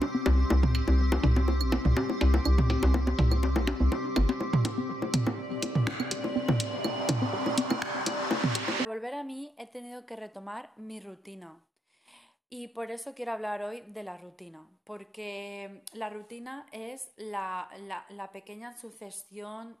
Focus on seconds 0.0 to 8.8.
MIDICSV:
0, 0, Header, 1, 6, 480
1, 0, Start_track
1, 0, Tempo, 487805
1, 495, Time_signature, 4, 2, 24, 8
1, 8708, End_track
2, 0, Start_track
2, 0, Title_t, "Ambient pad"
2, 0, Program_c, 0, 92
2, 0, Note_on_c, 0, 60, 75
2, 0, Note_on_c, 0, 67, 88
2, 0, Note_on_c, 0, 84, 76
2, 0, Note_on_c, 0, 86, 92
2, 4335, Note_off_c, 0, 84, 0
2, 4335, Note_off_c, 0, 86, 0
2, 4426, Note_on_c, 0, 74, 75
2, 5036, Note_on_c, 0, 84, 72
2, 8708, Note_off_c, 0, 60, 0
2, 8708, Note_off_c, 0, 67, 0
2, 8708, Note_off_c, 0, 74, 0
2, 8708, Note_off_c, 0, 84, 0
2, 8708, End_track
3, 0, Start_track
3, 0, Title_t, "Synth arpeggio sound"
3, 0, Program_c, 1, 84
3, 15, Note_on_c, 1, 62, 106
3, 70, Note_off_c, 1, 62, 0
3, 142, Note_on_c, 1, 60, 102
3, 175, Note_off_c, 1, 60, 0
3, 255, Note_on_c, 1, 67, 95
3, 310, Note_off_c, 1, 67, 0
3, 496, Note_on_c, 1, 60, 99
3, 532, Note_off_c, 1, 60, 0
3, 622, Note_on_c, 1, 60, 101
3, 655, Note_off_c, 1, 60, 0
3, 1215, Note_on_c, 1, 62, 99
3, 1270, Note_off_c, 1, 62, 0
3, 1342, Note_on_c, 1, 60, 103
3, 1375, Note_off_c, 1, 60, 0
3, 1455, Note_on_c, 1, 67, 101
3, 1510, Note_off_c, 1, 67, 0
3, 1695, Note_on_c, 1, 60, 101
3, 1732, Note_off_c, 1, 60, 0
3, 1822, Note_on_c, 1, 60, 95
3, 1855, Note_off_c, 1, 60, 0
3, 2416, Note_on_c, 1, 62, 99
3, 2470, Note_off_c, 1, 62, 0
3, 2542, Note_on_c, 1, 60, 97
3, 2575, Note_off_c, 1, 60, 0
3, 2655, Note_on_c, 1, 67, 104
3, 2710, Note_off_c, 1, 67, 0
3, 2894, Note_on_c, 1, 60, 100
3, 2931, Note_off_c, 1, 60, 0
3, 3022, Note_on_c, 1, 60, 101
3, 3055, Note_off_c, 1, 60, 0
3, 3614, Note_on_c, 1, 62, 100
3, 3670, Note_off_c, 1, 62, 0
3, 3741, Note_on_c, 1, 60, 96
3, 3774, Note_off_c, 1, 60, 0
3, 3854, Note_on_c, 1, 67, 105
3, 3910, Note_off_c, 1, 67, 0
3, 4094, Note_on_c, 1, 60, 99
3, 4132, Note_off_c, 1, 60, 0
3, 4220, Note_on_c, 1, 60, 97
3, 4254, Note_off_c, 1, 60, 0
3, 4574, Note_on_c, 1, 62, 100
3, 4630, Note_off_c, 1, 62, 0
3, 4701, Note_on_c, 1, 60, 99
3, 4734, Note_off_c, 1, 60, 0
3, 4814, Note_on_c, 1, 67, 95
3, 4870, Note_off_c, 1, 67, 0
3, 5054, Note_on_c, 1, 60, 99
3, 5091, Note_off_c, 1, 60, 0
3, 5181, Note_on_c, 1, 60, 98
3, 5214, Note_off_c, 1, 60, 0
3, 5774, Note_on_c, 1, 62, 108
3, 5830, Note_off_c, 1, 62, 0
3, 5901, Note_on_c, 1, 60, 99
3, 5934, Note_off_c, 1, 60, 0
3, 6015, Note_on_c, 1, 67, 105
3, 6070, Note_off_c, 1, 67, 0
3, 6255, Note_on_c, 1, 60, 99
3, 6292, Note_off_c, 1, 60, 0
3, 6381, Note_on_c, 1, 60, 102
3, 6414, Note_off_c, 1, 60, 0
3, 6975, Note_on_c, 1, 62, 101
3, 7030, Note_off_c, 1, 62, 0
3, 7101, Note_on_c, 1, 60, 104
3, 7134, Note_off_c, 1, 60, 0
3, 7214, Note_on_c, 1, 67, 97
3, 7270, Note_off_c, 1, 67, 0
3, 7454, Note_on_c, 1, 60, 104
3, 7491, Note_off_c, 1, 60, 0
3, 7581, Note_on_c, 1, 60, 98
3, 7614, Note_off_c, 1, 60, 0
3, 8175, Note_on_c, 1, 62, 92
3, 8230, Note_off_c, 1, 62, 0
3, 8301, Note_on_c, 1, 60, 93
3, 8334, Note_off_c, 1, 60, 0
3, 8415, Note_on_c, 1, 67, 97
3, 8470, Note_off_c, 1, 67, 0
3, 8655, Note_on_c, 1, 60, 91
3, 8692, Note_off_c, 1, 60, 0
3, 8708, End_track
4, 0, Start_track
4, 0, Title_t, "FM bass"
4, 0, Program_c, 2, 39
4, 255, Note_on_c, 2, 36, 97
4, 433, Note_off_c, 2, 36, 0
4, 495, Note_on_c, 2, 36, 94
4, 806, Note_off_c, 2, 36, 0
4, 862, Note_on_c, 2, 36, 87
4, 1165, Note_off_c, 2, 36, 0
4, 1215, Note_on_c, 2, 36, 95
4, 1582, Note_on_c, 2, 34, 92
4, 1597, Note_off_c, 2, 36, 0
4, 1752, Note_off_c, 2, 34, 0
4, 1822, Note_on_c, 2, 36, 82
4, 1904, Note_off_c, 2, 36, 0
4, 2175, Note_on_c, 2, 36, 100
4, 2353, Note_off_c, 2, 36, 0
4, 2415, Note_on_c, 2, 36, 91
4, 2726, Note_off_c, 2, 36, 0
4, 2782, Note_on_c, 2, 36, 87
4, 3085, Note_off_c, 2, 36, 0
4, 3135, Note_on_c, 2, 36, 93
4, 3501, Note_on_c, 2, 34, 88
4, 3516, Note_off_c, 2, 36, 0
4, 3672, Note_off_c, 2, 34, 0
4, 3741, Note_on_c, 2, 36, 81
4, 3824, Note_off_c, 2, 36, 0
4, 4095, Note_on_c, 2, 31, 100
4, 4187, Note_off_c, 2, 31, 0
4, 8708, End_track
5, 0, Start_track
5, 0, Title_t, "Riser"
5, 0, Program_c, 3, 103
5, 4335, Note_on_c, 3, 60, 78
5, 8708, Note_off_c, 3, 60, 0
5, 8708, End_track
6, 0, Start_track
6, 0, Title_t, "Drums"
6, 15, Note_on_c, 9, 60, 36
6, 114, Note_off_c, 9, 60, 0
6, 255, Note_on_c, 9, 42, 80
6, 255, Note_on_c, 9, 60, 76
6, 255, Note_on_c, 9, 61, 42
6, 353, Note_off_c, 9, 60, 0
6, 353, Note_off_c, 9, 61, 0
6, 354, Note_off_c, 9, 42, 0
6, 496, Note_on_c, 9, 60, 38
6, 496, Note_on_c, 9, 61, 68
6, 594, Note_off_c, 9, 60, 0
6, 594, Note_off_c, 9, 61, 0
6, 622, Note_on_c, 9, 45, 85
6, 720, Note_off_c, 9, 45, 0
6, 735, Note_on_c, 9, 42, 84
6, 735, Note_on_c, 9, 75, 66
6, 834, Note_off_c, 9, 42, 0
6, 834, Note_off_c, 9, 75, 0
6, 862, Note_on_c, 9, 60, 38
6, 862, Note_on_c, 9, 61, 40
6, 961, Note_off_c, 9, 60, 0
6, 961, Note_off_c, 9, 61, 0
6, 1102, Note_on_c, 9, 60, 78
6, 1102, Note_on_c, 9, 61, 72
6, 1200, Note_off_c, 9, 60, 0
6, 1200, Note_off_c, 9, 61, 0
6, 1215, Note_on_c, 9, 42, 85
6, 1215, Note_on_c, 9, 45, 83
6, 1313, Note_off_c, 9, 45, 0
6, 1314, Note_off_c, 9, 42, 0
6, 1342, Note_on_c, 9, 60, 41
6, 1440, Note_off_c, 9, 60, 0
6, 1455, Note_on_c, 9, 61, 39
6, 1553, Note_off_c, 9, 61, 0
6, 1581, Note_on_c, 9, 75, 66
6, 1680, Note_off_c, 9, 75, 0
6, 1695, Note_on_c, 9, 42, 84
6, 1695, Note_on_c, 9, 60, 39
6, 1695, Note_on_c, 9, 61, 72
6, 1793, Note_off_c, 9, 60, 0
6, 1793, Note_off_c, 9, 61, 0
6, 1794, Note_off_c, 9, 42, 0
6, 1821, Note_on_c, 9, 45, 73
6, 1920, Note_off_c, 9, 45, 0
6, 1934, Note_on_c, 9, 60, 79
6, 2033, Note_off_c, 9, 60, 0
6, 2062, Note_on_c, 9, 61, 40
6, 2160, Note_off_c, 9, 61, 0
6, 2175, Note_on_c, 9, 42, 81
6, 2175, Note_on_c, 9, 60, 37
6, 2274, Note_off_c, 9, 42, 0
6, 2274, Note_off_c, 9, 60, 0
6, 2301, Note_on_c, 9, 61, 69
6, 2400, Note_off_c, 9, 61, 0
6, 2415, Note_on_c, 9, 75, 64
6, 2513, Note_off_c, 9, 75, 0
6, 2542, Note_on_c, 9, 45, 94
6, 2542, Note_on_c, 9, 60, 40
6, 2640, Note_off_c, 9, 45, 0
6, 2640, Note_off_c, 9, 60, 0
6, 2655, Note_on_c, 9, 42, 89
6, 2656, Note_on_c, 9, 61, 42
6, 2754, Note_off_c, 9, 42, 0
6, 2754, Note_off_c, 9, 61, 0
6, 2782, Note_on_c, 9, 60, 78
6, 2881, Note_off_c, 9, 60, 0
6, 2896, Note_on_c, 9, 61, 77
6, 2994, Note_off_c, 9, 61, 0
6, 3022, Note_on_c, 9, 60, 41
6, 3121, Note_off_c, 9, 60, 0
6, 3135, Note_on_c, 9, 42, 90
6, 3135, Note_on_c, 9, 45, 86
6, 3233, Note_off_c, 9, 42, 0
6, 3234, Note_off_c, 9, 45, 0
6, 3262, Note_on_c, 9, 61, 42
6, 3262, Note_on_c, 9, 75, 64
6, 3360, Note_off_c, 9, 61, 0
6, 3360, Note_off_c, 9, 75, 0
6, 3375, Note_on_c, 9, 60, 40
6, 3474, Note_off_c, 9, 60, 0
6, 3502, Note_on_c, 9, 61, 72
6, 3600, Note_off_c, 9, 61, 0
6, 3615, Note_on_c, 9, 42, 86
6, 3615, Note_on_c, 9, 60, 82
6, 3713, Note_off_c, 9, 42, 0
6, 3714, Note_off_c, 9, 60, 0
6, 3855, Note_on_c, 9, 60, 40
6, 3855, Note_on_c, 9, 61, 40
6, 3954, Note_off_c, 9, 60, 0
6, 3954, Note_off_c, 9, 61, 0
6, 4095, Note_on_c, 9, 42, 83
6, 4095, Note_on_c, 9, 61, 70
6, 4095, Note_on_c, 9, 75, 68
6, 4193, Note_off_c, 9, 42, 0
6, 4194, Note_off_c, 9, 61, 0
6, 4194, Note_off_c, 9, 75, 0
6, 4221, Note_on_c, 9, 42, 34
6, 4222, Note_on_c, 9, 60, 38
6, 4320, Note_off_c, 9, 42, 0
6, 4320, Note_off_c, 9, 60, 0
6, 4335, Note_on_c, 9, 61, 43
6, 4433, Note_off_c, 9, 61, 0
6, 4461, Note_on_c, 9, 45, 90
6, 4559, Note_off_c, 9, 45, 0
6, 4575, Note_on_c, 9, 42, 90
6, 4575, Note_on_c, 9, 61, 72
6, 4673, Note_off_c, 9, 42, 0
6, 4673, Note_off_c, 9, 61, 0
6, 4941, Note_on_c, 9, 61, 44
6, 5040, Note_off_c, 9, 61, 0
6, 5055, Note_on_c, 9, 42, 88
6, 5055, Note_on_c, 9, 45, 96
6, 5055, Note_on_c, 9, 75, 64
6, 5153, Note_off_c, 9, 42, 0
6, 5154, Note_off_c, 9, 45, 0
6, 5154, Note_off_c, 9, 75, 0
6, 5182, Note_on_c, 9, 61, 75
6, 5280, Note_off_c, 9, 61, 0
6, 5535, Note_on_c, 9, 42, 91
6, 5535, Note_on_c, 9, 61, 46
6, 5633, Note_off_c, 9, 42, 0
6, 5634, Note_off_c, 9, 61, 0
6, 5662, Note_on_c, 9, 45, 77
6, 5760, Note_off_c, 9, 45, 0
6, 5775, Note_on_c, 9, 26, 107
6, 5775, Note_on_c, 9, 61, 76
6, 5873, Note_off_c, 9, 26, 0
6, 5873, Note_off_c, 9, 61, 0
6, 5902, Note_on_c, 9, 75, 60
6, 6000, Note_off_c, 9, 75, 0
6, 6015, Note_on_c, 9, 42, 88
6, 6113, Note_off_c, 9, 42, 0
6, 6142, Note_on_c, 9, 61, 42
6, 6240, Note_off_c, 9, 61, 0
6, 6381, Note_on_c, 9, 45, 91
6, 6381, Note_on_c, 9, 61, 79
6, 6480, Note_off_c, 9, 45, 0
6, 6480, Note_off_c, 9, 61, 0
6, 6494, Note_on_c, 9, 42, 99
6, 6593, Note_off_c, 9, 42, 0
6, 6735, Note_on_c, 9, 61, 47
6, 6735, Note_on_c, 9, 75, 66
6, 6833, Note_off_c, 9, 61, 0
6, 6833, Note_off_c, 9, 75, 0
6, 6974, Note_on_c, 9, 45, 92
6, 6974, Note_on_c, 9, 61, 80
6, 6975, Note_on_c, 9, 42, 96
6, 7073, Note_off_c, 9, 42, 0
6, 7073, Note_off_c, 9, 45, 0
6, 7073, Note_off_c, 9, 61, 0
6, 7341, Note_on_c, 9, 61, 45
6, 7440, Note_off_c, 9, 61, 0
6, 7455, Note_on_c, 9, 42, 97
6, 7553, Note_off_c, 9, 42, 0
6, 7581, Note_on_c, 9, 61, 80
6, 7581, Note_on_c, 9, 75, 63
6, 7680, Note_off_c, 9, 61, 0
6, 7680, Note_off_c, 9, 75, 0
6, 7695, Note_on_c, 9, 26, 108
6, 7793, Note_off_c, 9, 26, 0
6, 7935, Note_on_c, 9, 42, 94
6, 7935, Note_on_c, 9, 61, 46
6, 8033, Note_off_c, 9, 42, 0
6, 8034, Note_off_c, 9, 61, 0
6, 8175, Note_on_c, 9, 61, 82
6, 8273, Note_off_c, 9, 61, 0
6, 8302, Note_on_c, 9, 45, 96
6, 8400, Note_off_c, 9, 45, 0
6, 8415, Note_on_c, 9, 42, 99
6, 8416, Note_on_c, 9, 75, 59
6, 8513, Note_off_c, 9, 42, 0
6, 8514, Note_off_c, 9, 75, 0
6, 8542, Note_on_c, 9, 61, 46
6, 8641, Note_off_c, 9, 61, 0
6, 8708, End_track
0, 0, End_of_file